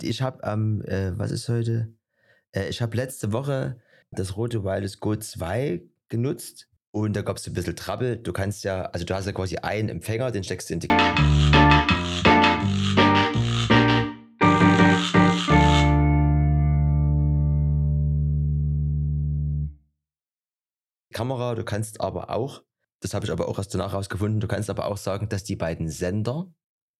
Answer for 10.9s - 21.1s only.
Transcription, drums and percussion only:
10.99 high timbale medium
10.99 short guiro medium
11.17 high conga soft
11.17 high timbale medium
11.17 long guiro medium
11.53 high conga medium
11.53 high timbale medium
11.53 short guiro medium
11.70 high timbale medium
11.70 short guiro medium
11.89 high conga soft
11.89 high timbale medium
11.89 long guiro medium
12.25 high conga medium
12.25 high timbale medium
12.25 low timbale medium
12.25 short guiro medium
12.42 high timbale medium
12.42 short guiro medium
12.60 high conga soft
12.60 long guiro medium
12.97 high conga medium
12.97 short guiro medium
13.15 short guiro medium
13.34 high conga soft
13.34 long guiro medium
13.70 high conga medium
13.70 short guiro medium
13.88 short guiro medium
14.42 low conga medium
14.42 long guiro medium
14.60 low conga medium
14.60 long guiro medium
14.78 low conga medium
14.78 long guiro medium
15.14 low conga medium
15.50 low conga medium

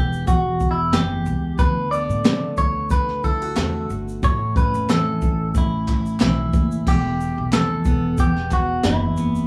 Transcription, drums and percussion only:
0.13 shaker soft
0.27 kick loud
0.27 shaker medium
0.60 kick medium
0.60 shaker soft
0.93 snare loud
0.93 clap medium
0.93 shaker medium
1.26 shaker medium
1.58 kick loud
1.58 shaker medium
1.93 shaker soft
2.10 shaker soft
2.25 snare loud
2.25 clap medium
2.25 shaker medium
2.57 kick medium
2.57 shaker medium
2.90 kick medium
2.90 shaker medium
3.09 snare soft
3.24 kick medium
3.24 shaker soft
3.56 snare loud
3.56 clap medium
3.56 shaker medium
3.90 shaker medium
4.08 shaker soft
4.23 kick loud
4.23 shaker medium
4.56 kick loud
4.56 shaker soft
4.74 shaker soft
4.89 snare loud
4.89 clap medium
4.89 shaker medium
5.22 kick medium
5.22 shaker medium
5.55 kick medium
5.55 shaker medium
5.87 kick medium
5.87 clap medium
5.87 shaker soft
6.06 shaker soft
6.20 snare loud
6.20 clap medium
6.20 shaker medium
6.53 kick loud
6.53 shaker medium
6.71 shaker soft
6.87 kick loud
6.87 crash medium
7.21 shaker medium
7.52 snare loud
7.52 clap medium
7.52 shaker medium
7.85 kick medium
7.85 shaker medium
8.18 kick loud
8.18 shaker medium
8.36 snare soft
8.51 kick medium
8.51 clap medium
8.51 shaker soft
8.83 snare loud
8.83 clap medium
8.83 shaker medium
9.17 shaker medium
9.35 shaker soft

